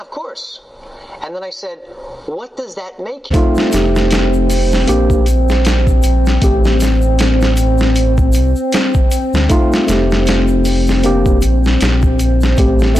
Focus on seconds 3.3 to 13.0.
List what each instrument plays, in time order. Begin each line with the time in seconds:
Already playing: ambient pad C4 C5
3.33 tine electric piano A3 D#4 F4, kick, closed hi-hat, shaker
3.55 snare, shaker
3.70 analog synth bass F1, tine electric piano A3 D#4, closed hi-hat, shaker
3.74 tine electric piano G4, snare
3.96 snare, shaker
4.11 snare, closed hi-hat, shaker
4.33 shaker
4.50 open hi-hat, shaker
4.72 snare, shaker
4.87 analog synth bass A#1, tine electric piano A#3 D4 G4, closed hi-hat, shaker
5.10 kick, shaker
5.26 closed hi-hat, shaker
5.49 snare, shaker
5.65 snare, closed hi-hat, shaker
5.87 kick, shaker
6.03 analog synth bass A#1, closed hi-hat, shaker
6.25 snare, shaker
6.42 analog synth bass A1, tine electric piano A3 C4 G4, kick, closed hi-hat, shaker
6.64 snare, shaker
6.80 snare, closed hi-hat, shaker
7.02 shaker
7.18 snare, closed hi-hat, shaker
7.41 snare, shaker
7.57 closed hi-hat, shaker
7.78 snare, shaker
7.96 closed hi-hat, shaker
8.17 kick, shaker
8.33 analog synth bass C2, closed hi-hat, shaker
8.56 shaker
8.72 snare, closed hi-hat, shaker
8.94 kick, shaker
9.11 closed hi-hat, shaker
9.33 analog synth bass D2, snare, shaker
9.49 tine electric piano A3 D#4 F4, kick, closed hi-hat, shaker
9.72 snare, shaker
9.87 analog synth bass F1, tine electric piano A3 D#4, snare, closed hi-hat, shaker
9.92 tine electric piano G4
10.11 snare, shaker
10.26 snare, closed hi-hat, shaker
10.48 shaker
10.65 open hi-hat, shaker
10.87 snare, shaker
11.03 tine electric piano A#3 D4 G4, closed hi-hat, shaker
11.25 kick, shaker
11.42 analog synth bass A#1, closed hi-hat, shaker
11.64 snare, shaker
11.81 analog synth bass A#1, snare, closed hi-hat, shaker
12.02 kick, shaker
12.19 closed hi-hat, shaker
12.41 snare, shaker
12.57 analog synth bass A1, tine electric piano A3 C4 G4, ambient pad C4 C5, kick, closed hi-hat, shaker
12.79 snare, shaker
12.95 tine electric piano A3 C4, closed hi-hat, shaker